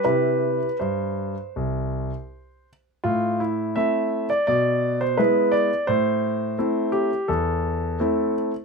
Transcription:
<<
  \new Staff \with { instrumentName = "Grand piano" } { \time 4/4 \key c \major \tempo 4 = 84 b'4 c''2~ c''8 r8 | \key a \minor f'8 e'8 e''8. d''16 d''8. c''16 b'8 d''8 | c''4. g'8 a'4. r8 | }
  \new Staff \with { instrumentName = "Grand piano" } { \time 4/4 \key c \major <c e' g'>4 g,4 c,4 r4 | \key a \minor a,4 <a c' e'>4 b,4 <gis b e'>4 | a,4 <a c' e'>4 e,4 <a c' e'>4 | }
>>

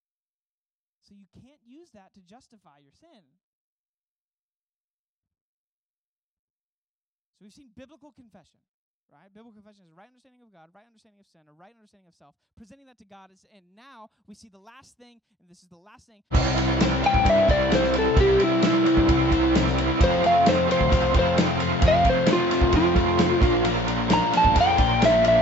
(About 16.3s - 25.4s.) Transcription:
<<
  \new Staff \with { instrumentName = "Electric slide guitar" } { \time 4/4 \key c \mixolydian \tempo 4 = 132 r4. g''8 e''8 d''8 c''8 a'8 | g'8 e'8 e'2 r4 | c''8 f''8 c''8 c''4 c''8 r4 | f''8 c''8 f'4 f'2 |
r4 bes''8 a''8 g''4 e''8 e''8 | }
  \new Staff \with { instrumentName = "Overdriven electric guitar" } { \time 4/4 \key c \mixolydian <c e g c' e'>8 <g c' e'>8 <c e g c' e'>8 <g c' e'>8 <e g c' e'>8 <c e g c' e'>8 <e g c' e'>8 <g c' e'>8 | <c e g c' e'>8 <g c' e'>8 <c e g c' e'>8 <g c' e'>8 <e g c' e'>8 <c e g c' e'>8 <e g c' e'>8 <g c' e'>8 | <f, c f a c' f'>8 <f a c' f'>8 <f, c f a c' f'>8 <f a c' f'>8 <f a c' f'>8 <f, c f a c' f'>8 <f a c' f'>8 <f a c' f'>8 | <f, c f a c' f'>8 <f a c' f'>8 <f, c f a c' f'>8 <f a c' f'>8 <f a c' f'>8 <f, c f a c' f'>8 <f a c' f'>8 <bes, d bes d' f'>8 |
<bes, d bes d' f'>8 <bes d' f'>8 <bes, d bes d' f'>8 <bes d' f'>8 <d bes d' f'>8 <bes, d bes d' f'>8 <d bes d' f'>8 <bes d' f'>8 | }
  \new Staff \with { instrumentName = "Overdriven electric guitar" } { \time 4/4 \key c \mixolydian <c g c' e'>8 <g c' e'>8 <c g c' e'>8 <c g c' e'>8 <c g c' e'>8 <c g c' e'>8 <c g c' e'>8 <g c' e'>8 | <c g c' e'>8 <g c' e'>8 <c g c' e'>8 <c g c' e'>8 <c g c' e'>8 <c g c' e'>8 <c g c' e'>8 <g c' e'>8 | <f, c f a c'>8 <f a c'>8 <c f a c'>8 <f, c f a c'>8 <c f a c'>8 <f, c f a c'>8 <c f a c'>8 <f a c'>8 | <f, c f a c'>8 <f a c'>8 <c f a c'>8 <f, c f a c'>8 <c f a c'>8 <f, c f a c'>8 <c f a c'>8 <bes, f bes d'>8 |
<bes, f bes d'>8 <f bes d'>8 <bes, f bes d'>8 <bes, f bes d'>8 <bes, f bes d'>8 <bes, f bes d'>8 <bes, f bes d'>8 <f bes d'>8 | }
  \new Staff \with { instrumentName = "Picked electric bass" } { \clef bass \time 4/4 \key c \mixolydian c,4.~ c,16 a,,16 g,8 c,4. | c,8 r4 r16 g,16 c,8 c,4. | f,4.~ f,16 d,16 c,8 f,4. | f,8 r4 r16 c,16 f,8 f,4 bes,,8~ |
bes,,4. r16 g,,16 f,8 bes,,4. | }
  \new DrumStaff \with { instrumentName = "Drums" } \drummode { \time 4/4 <cymc bd>8 cymr8 <cymr sn>8 cymr16 bd16 <bd cymr>8 <bd cymr>8 <cymr sn>16 sn16 cymr8 | <bd cymr>8 cymr8 <cymr sn>8 cymr16 bd16 <bd cymr>8 <bd cymr>8 <cymr sn>16 sn16 cymr8 | <bd cymr>8 cymr8 <cymr sn>8 cymr16 bd16 <bd cymr>8 <bd cymr>8 <cymr sn>8 cymr8 | <bd cymr>8 <bd cymr>8 <cymr sn>8 <cymr sn>16 bd16 <bd cymr>8 <bd cymr>8 <cymr sn>8 <bd cymr>8 |
cymr8 cymr8 <cymr sn>8 <cymr sn>16 bd16 <bd cymr>8 <bd cymr>8 <cymr sn>8 cymr8 | }
>>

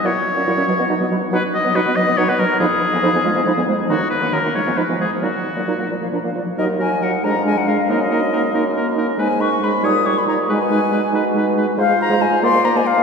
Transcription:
<<
  \new Staff \with { instrumentName = "Flute" } { \time 6/8 \key b \major \tempo 4. = 93 fis''16 r8 e''16 fis''16 e''16 b'16 dis''16 fis''16 dis''16 b'16 r16 | \key ees \minor fis''16 r8 dis''16 fis''16 dis''16 b'16 dis''16 fis''16 dis''16 b'16 r16 | ces'''16 r8 aes''16 ces'''16 aes''16 f''16 aes''16 ces'''16 aes''16 f''16 r16 | bes''16 r8 ges''16 bes''16 ges''16 f''16 aes''16 ces'''16 aes''16 f''16 r16 |
bes''16 r8 ges''16 bes''16 ges''16 d''16 f''16 bes''16 f''16 d''16 r16 | ees''8 aes''8 ges''8 bes''8 aes''16 ges''16 f''8 | ees''2~ ees''8 r8 | aes''8 des'''8 ces'''8 ees'''8 des'''16 ces'''16 bes''8 |
aes''2~ aes''8 r8 | \key f \dorian f''8 bes''8 aes''8 c'''8 bes''16 aes''16 f''8 | }
  \new Staff \with { instrumentName = "Oboe" } { \time 6/8 \key b \major cis''2~ cis''8 r8 | \key ees \minor b'8 dis''8 b'8 dis''8 des''16 b'16 bes'8 | aes'2~ aes'8 r8 | ges'8 ces''8 bes'8 des''8 ces''8 aes'8 |
ges'4. r4. | bes'8 bes'8 bes'8 bes'8 bes'8 bes'8 | bes'8 bes'8 bes'8 bes'8 bes'8 bes'8 | ces''8 ces''8 ces''8 des''8 des''8 des''8 |
ces''8 ces''8 ces''8 ces''8 ces''8 ces''8 | \key f \dorian c''4. d''4. | }
  \new Staff \with { instrumentName = "Clarinet" } { \time 6/8 \key b \major e'16 r8 cis'16 e'16 cis'16 fis16 b16 dis'16 b16 fis16 r16 | \key ees \minor dis'16 r8 b16 dis'16 b16 fis16 b16 dis'16 b16 fis16 r16 | ees'16 r8 ces'16 ees'16 ces'16 aes16 ces'16 ees'16 ces'16 aes16 r16 | ees'16 r8 bes16 ees'16 bes16 aes16 ces'16 ees'16 ces'16 aes16 r16 |
ees'16 r8 bes16 ees'16 bes16 f16 bes16 d'16 bes16 f16 r16 | ees'8 ees'8 ees'8 d'8 d'8 d'8 | ees'8 ees'8 ees'8 ees'8 ees'8 ees'8 | ees'8 ees'8 ees'8 ees'8 ees'8 ees'8 |
ees'8 ees'8 ees'8 ees'8 ees'8 ees'8 | \key f \dorian f'2. | }
  \new Staff \with { instrumentName = "French horn" } { \clef bass \time 6/8 \key b \major fis16 r8 fis16 fis16 fis16 fis16 fis16 fis16 fis16 fis16 r16 | \key ees \minor fis16 r8 fis16 fis16 fis16 fis16 fis16 fis16 fis16 fis16 r16 | f16 r8 f16 f16 f16 f16 f16 f16 f16 f16 r16 | ees16 r8 ees16 ees16 ees16 f16 f16 f16 f16 f16 r16 |
ges16 r8 ges16 ges16 ges16 f16 f16 f16 f16 f16 r16 | ges8 ges8 ges8 aes8 aes8 aes8 | bes8 bes8 bes8 bes8 bes8 bes8 | aes8 aes8 aes8 g8 g8 g8 |
aes8 aes8 aes8 aes8 aes8 aes8 | \key f \dorian aes16 aes16 r16 aes16 aes16 aes16 bes16 bes16 bes16 bes16 r16 bes16 | }
  \new Staff \with { instrumentName = "Bassoon" } { \clef bass \time 6/8 \key b \major ais,16 r8 ais,16 ais,16 ais,16 b,16 b,16 b,16 b,16 b,16 r16 | \key ees \minor b,16 r8 b,16 b,16 b,16 b,16 b,16 b,16 b,16 b,16 r16 | f,16 r8 f,16 f,16 f,16 f,16 f,16 f,16 f,16 f,16 r16 | ges,16 r8 ges,16 ges,16 ges,16 aes,16 aes,16 aes,16 aes,16 aes,16 r16 |
bes,16 r8 bes,16 bes,16 bes,16 bes,16 bes,16 bes,16 bes,16 bes,16 r16 | ees,4~ ees,16 r16 f,4~ f,16 r16 | ges,4~ ges,16 r16 ges,4~ ges,16 r16 | aes,4~ aes,16 r16 bes,4~ bes,16 r16 |
ces4~ ces16 r16 ces4~ ces16 r16 | \key f \dorian aes,16 aes,16 r16 aes,16 aes,16 aes,16 aes,16 aes,16 aes,16 aes,16 r16 aes,16 | }
>>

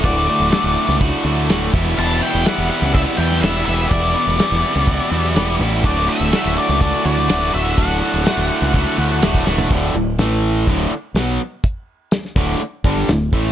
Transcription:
<<
  \new Staff \with { instrumentName = "Lead electric guitar" } { \time 4/4 \key d \major \tempo 4 = 124 d''2 r2 | a''8 g''8 fis''8 fis''8 e''8 g''8 e''8 e''8 | d''2.~ d''8 r8 | d''8 e''4 d''8 d''8 d''4 e''8 |
fis''2. r4 | r1 | r1 | }
  \new Staff \with { instrumentName = "Overdriven electric guitar" } { \clef bass \time 4/4 \key d \major <d, a, d a fis'>8 <d a fis'>8 <a, d a fis'>4 <d, a, d a fis'>8 <d a fis'>8 <a, d a fis'>8 <e, b, e g b e'>8 | <e, b, e g b e'>8 <e g b e'>8 <e g b e'>4 <e, b, e g b e'>8 <e g b e'>8 <e g b e'>8 <e g b e'>8 | <e, b, e g b e'>8 <e g b e'>8 <e g b e'>4 <e, b, e g b e'>8 <e g b e'>8 <e g b e'>8 <e g b e'>8 | <d, a, d a fis'>8 <d a fis'>8 <a, d a fis'>4 <d, a, d a fis'>8 <d a fis'>8 <a, d a fis'>8 <d a fis'>8 |
<d, a, d a fis'>8 <d a fis'>8 <a, d a fis'>4 <d, a, d a fis'>8 <d a fis'>8 <a, d a fis'>8 <d a fis'>8 | <d, a, d>8 <d, a,>8 <a, e a>4 <d, a, d>8 r8 <b, fis b>8 r8 | r4. <d, a, d>8 r8 <g, d g>8 <d, a,>8 <a, e a>8 | }
  \new Staff \with { instrumentName = "Fingered electric bass" } { \clef bass \time 4/4 \key d \major d,,8 r16 d,,16 r16 d,,16 r16 cis,8 r16 d,8 d,,8 e,,8 | e,,8 r16 e,,16 r16 e,,16 r16 cis,8 r16 e,8 e,,8 e,,8 | e,,8 r16 e,,16 r16 e,,16 r16 cis,8 r16 e,8 e,,8 a,,8 | r8. d,,16 r16 d,,16 r16 cis,8 r16 d,8 d,,8 d,,8 |
d,,8 r16 d,,16 r16 d,,16 r16 cis,8 r16 d,8 d,,8 d,,8 | d,,8 d,,8 a,,4 d,,8 r8 b,,8 r8 | r4. d,,8 r8 g,,8 d,,8 a,,8 | }
  \new DrumStaff \with { instrumentName = "Drums" } \drummode { \time 4/4 <bd rb>4 <rb sn>8. sn16 <bd rb>4 <rb sn>8 bd8 | cymc4 <rb sn>8. sn16 <bd rb>8. sn16 <rb sn>4 | <bd rb>4 <rb sn>4 <bd rb>8. sn16 <rb sn>4 | <cymc bd>4 <rb sn>4 <bd rb>8. sn16 <rb sn>16 sn8. |
<bd rb>4 <rb sn>4 <bd rb>4 <rb sn>16 bd16 sn16 tomfh16 | <hh bd>4 <hh sn>4 <hh bd>4 <hh sn>4 | <hh bd>4 <hh sn>16 sn16 bd8 hh8 bd16 sn16 <hh sn>8 bd8 | }
>>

